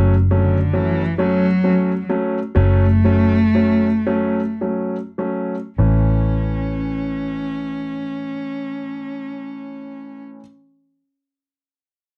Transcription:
Already playing: fingered electric bass F#1, grand piano F#3 A3 C#4
0.31 cello D3, grand piano F#3 A3 C#4
0.73 cello E3, grand piano F#3 A3 C#4
1.18 grand piano F#3 A3 C#4, cello F#3
1.64 grand piano F#3 A3 C#4
2.09 grand piano F#3 A3 C#4
2.55 fingered electric bass F#1, grand piano F#3 A3 C#4, cello A3
3.05 grand piano F#3 A3 C#4
3.55 grand piano F#3 A3 C#4
4.06 grand piano F#3 A3 C#4
4.61 grand piano F#3 A3 C#4
5.18 grand piano F#3 A3 C#4
5.78 fingered electric bass A1, grand piano E3 A3 C#4, cello C#4

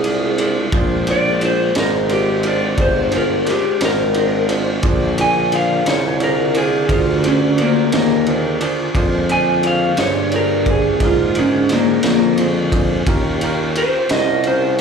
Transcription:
Already playing: tuba C2, tonewheel organ G#3 C4 D4, electric slide guitar G#4
0.04 upright piano D4 F4 G#4 C5, ride
0.38 upright piano D4 F4 G#4 C5, ride
0.72 tuba A#1, tonewheel organ G#3 D4 C5, upright piano D4 F4 G#4 C5, kick, ride
1.07 upright piano D4 F4 G#4 C5, ride
1.11 electric slide guitar D5
1.41 upright piano D4 F4 G#4 C5, ride
1.45 electric slide guitar C5
1.75 tuba G#1, upright piano D4 F4 G#4 C5, snare, ride
1.80 electric slide guitar A#4
2.08 upright piano D4 F4 G#4 C5, ride
2.12 electric slide guitar G4
2.43 upright piano D4 F4 G#4 C5, ride
2.48 electric slide guitar D5
2.77 tuba G1, upright piano D4 F4 G#4 C5, kick, ride
2.82 electric slide guitar C5
3.11 upright piano D4 F4 G#4 C5, ride
3.17 electric slide guitar A#4
3.45 upright piano D4 F4 G#4 C5, snare, ride
3.51 electric slide guitar G4
3.80 tuba G#1, upright piano D4 F4 G#4 C5, snare, ride
3.85 electric slide guitar A#4
4.13 upright piano D4 F4 G#4 C5, ride
4.49 upright piano D4 F4 G#4 C5, ride
4.82 tuba A#1, tonewheel organ D3 G#4 A#4, upright piano D4 F4 G#4 C5, kick, ride
5.18 upright piano D4 F4 G#4 C5, electric slide guitar G#5, ride
5.52 upright piano D4 F4 G#4 C5, electric slide guitar F5, ride
5.86 tuba C2, upright piano D4 F4 G#4 C5, electric slide guitar C#5, snare, ride
6.19 upright piano D4 F4 G#4 C5, ride
6.24 electric slide guitar A#4
6.54 upright piano D4 F4 G#4 C5, electric slide guitar G#4, ride
6.89 tuba D2, upright piano D4 F4 G#4 C5, electric slide guitar F4, kick, ride
7.23 upright piano D4 F4 G#4 C5, ride
7.27 electric slide guitar C#4
7.57 electric slide guitar A#3, upright piano D4 F4 G#4 C5, ride
7.92 tuba D#2, electric slide guitar A#3, upright piano D4 F4 G#4 C5, snare, ride
8.26 upright piano D4 F4 G#4 C5, ride
8.60 upright piano D4 F4 G#4 C5, ride
8.95 tuba F2, tonewheel organ D3 A#3 G#4, upright piano D4 F4 G#4 C5, kick, ride
9.29 upright piano D4 F4 G#4 C5, electric slide guitar G#5, ride
9.63 upright piano D4 F4 G#4 C5, electric slide guitar F5, ride
9.97 tuba G2, upright piano D4 F4 G#4 C5, electric slide guitar C#5, snare, ride
10.32 upright piano D4 F4 G#4 C5, ride
10.36 electric slide guitar A#4
10.66 upright piano D4 F4 G#4 C5, kick, ride
10.71 electric slide guitar G#4
11.00 tuba G#2, upright piano D4 F4 G#4 A#4, kick, snare, ride
11.05 electric slide guitar F4
11.35 upright piano D4 F4 G#4 A#4, ride
11.39 electric slide guitar C#4
11.69 upright piano D4 F4 G#4 D5, snare, ride
11.73 electric slide guitar A#3
12.03 tuba F2, electric slide guitar A#3, upright piano D4 F4 G#4 C5, snare, ride
12.37 upright piano D4 F4 G#4 C5, ride
12.72 upright piano D4 F4 G#4 C5, kick, ride
13.06 tuba D#2, upright piano C#4 F4 G4 A#4, tonewheel organ C#4 F4 G4, kick, ride
13.41 upright piano C#4 F4 G4 A#4, ride
13.75 upright piano C#4 F4 G4 A#4, electric slide guitar C5, ride
14.09 tuba C2, upright piano C#4 F4 G4 A#4, electric slide guitar D#5, snare, ride
14.44 upright piano C#4 F4 G4 A#4, electric slide guitar C5, ride

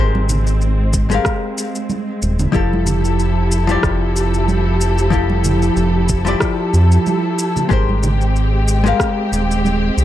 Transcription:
Already playing: analog synth bass G#1, hollow-body jazz guitar G#3 G4 A#4, string section G#3 C4
0.00 hollow-body jazz guitar C5
0.15 high conga
0.29 low conga, shaker
0.47 shaker
0.61 shaker
0.93 kick, shaker
1.10 hollow-body jazz guitar G#3 G4 A#4, high conga, shaker
1.14 hollow-body jazz guitar F5
1.25 kick, cross-stick, shaker
1.58 shaker
1.75 shaker
1.89 high conga, shaker
2.22 analog synth bass D#1, shaker
2.39 low conga, shaker
2.52 analog synth bass F1, hollow-body jazz guitar F3 E4 G4 A4, string section F3 E4 G4 A4, kick, shaker
2.73 high conga
2.86 low conga, shaker
3.05 shaker
3.19 shaker
3.52 shaker
3.67 hollow-body jazz guitar F3 E4 G4 D5, high conga, shaker
3.83 analog synth bass F1, kick, cross-stick, shaker
4.16 shaker
4.34 shaker
4.48 high conga, shaker
4.81 shaker
4.98 shaker
5.10 hollow-body jazz guitar F3 E4 G4 A4, kick, shaker
5.30 high conga
5.44 low conga, shaker
5.62 shaker
5.76 analog synth bass F1, shaker
6.09 kick, shaker
6.25 hollow-body jazz guitar F3 E4 G4 D5, high conga, shaker
6.40 kick, cross-stick, shaker
6.74 analog synth bass F2, shaker
6.92 shaker
7.06 high conga, shaker
7.39 shaker
7.56 low conga, shaker
7.69 analog synth bass G#1, hollow-body jazz guitar G#3 G4 A#4, string section G#3 C4 G4, kick, shaker
7.73 hollow-body jazz guitar C5
7.89 high conga
8.03 low conga, shaker
8.21 shaker
8.36 shaker
8.68 shaker
8.84 hollow-body jazz guitar G#3 G4 A#4, high conga, shaker
8.88 hollow-body jazz guitar F5
9.00 kick, cross-stick, shaker
9.32 analog synth bass D#1, shaker
9.51 shaker
9.65 high conga, shaker
9.97 analog synth bass C2, shaker

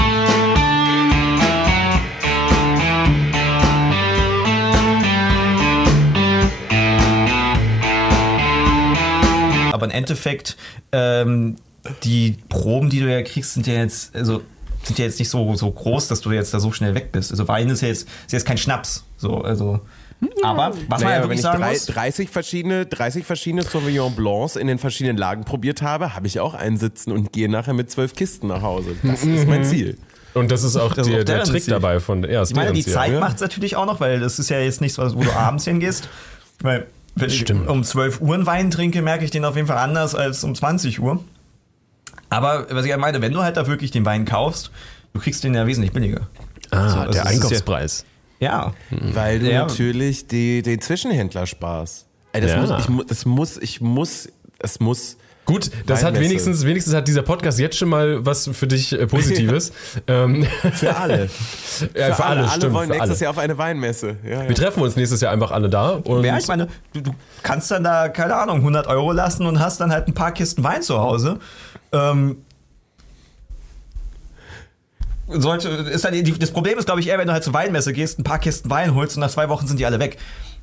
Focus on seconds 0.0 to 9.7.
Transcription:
0.00 picked electric bass A2, overdriven electric guitar A3
0.13 tambourine
0.26 snare, tambourine, crash
0.56 picked electric bass D3, overdriven electric guitar D4, kick, tambourine
0.68 tambourine
0.85 crash
0.98 tambourine
1.09 picked electric bass D2, overdriven electric guitar D3, kick, tambourine
1.23 tambourine
1.37 picked electric bass E2, overdriven electric guitar E3, tambourine, crash
1.41 snare
1.64 picked electric bass F#2, kick, tambourine
1.68 overdriven electric guitar F#3
1.91 kick, tambourine
1.95 muted overdriven electric guitar stroke, crash
2.20 overdriven electric guitar D3, tambourine
2.25 picked electric bass D2
2.48 kick, snare, tambourine, crash
2.76 picked electric bass E2, overdriven electric guitar E3, tambourine
3.05 picked electric bass D2, overdriven electric guitar D3, kick, crash
3.33 picked electric bass D2, overdriven electric guitar D3, tambourine
3.59 kick, snare, tambourine, crash
3.89 picked electric bass G2, overdriven electric guitar G3
4.15 kick, tambourine, crash
4.45 picked electric bass A2, overdriven electric guitar A3, tambourine
4.72 kick, snare, tambourine, crash
5.00 picked electric bass G2, overdriven electric guitar G3, tambourine
5.30 kick, crash
5.57 picked electric bass D2, overdriven electric guitar D3, tambourine
5.85 picked electric bass D2, overdriven electric guitar D3, kick, snare, tambourine, crash
6.15 picked electric bass G2, overdriven electric guitar G3
6.41 muted picked electric bass stroke, muted overdriven electric guitar stroke, kick, tambourine, crash
6.70 picked electric bass A1, overdriven electric guitar A2, tambourine
6.98 kick, snare, tambourine, crash
7.27 picked electric bass B1, overdriven electric guitar B2, tambourine
7.55 picked electric bass A1, overdriven electric guitar A2, kick, crash
7.82 picked electric bass A1, overdriven electric guitar A2, tambourine
8.10 kick, snare, tambourine, crash
8.38 picked electric bass D2, overdriven electric guitar D3
8.65 kick, tambourine, crash
8.95 picked electric bass E2, overdriven electric guitar E3, tambourine
9.22 kick, snare, tambourine, crash
9.50 picked electric bass D2, overdriven electric guitar D3, tambourine

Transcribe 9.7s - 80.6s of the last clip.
Aber im Endeffekt, ähm, die Proben, die du ja kriegst, sind ja jetzt, also sind ja jetzt nicht so, so groß, dass du jetzt da so schnell weg bist. Also Wein ist ja jetzt, ist jetzt kein Schnaps. So, also. Aber was man Naja, ja wenn wirklich ich sagen drei, muss. 30 verschiedene, 30 verschiedene Sauvignon Blancs in den verschiedenen Lagen probiert habe, habe ich auch einsitzen und gehe nachher mit zwölf Kisten nach Hause. Das ist mein Ziel. Und das ist auch Das ist die, auch der Trick Ziel. dabei von ja, ist Ich meine, die Ziel. Zeit ja. macht es natürlich auch noch, weil das ist ja jetzt nichts, wo du abends hingehst. Weil, wenn Stimmt. ich um 12 Uhr einen Wein trinke, merke ich den auf jeden Fall anders als um 20 Uhr. Aber was ich halt meine, wenn du halt da wirklich den Wein kaufst, du kriegst den ja wesentlich billiger. Ah, So, also der ist ja- Einkaufspreis. Ja. Weil du Ja. natürlich die, den Zwischenhändler sparst. Ey, das, Ja. muss, ich, das muss, ich muss, es muss. Gut, das hat wenigstens, wenigstens hat dieser Podcast jetzt schon mal was für dich äh, Positives. ähm, Für alle. ja, für, alle, alle stimmt. wollen für alle. nächstes Jahr auf eine Weinmesse. Ja, ja. Wir treffen uns nächstes Jahr einfach alle da. Und Ja, ich meine, du, du kannst dann da, keine Ahnung, 100 Euro lassen und hast dann halt ein paar Kisten Wein zu Hause. Ähm, sollte, ist dann, die, das Problem ist, glaube ich, eher, wenn du halt zur Weinmesse gehst, ein paar Kisten Wein holst und nach zwei Wochen sind die alle weg.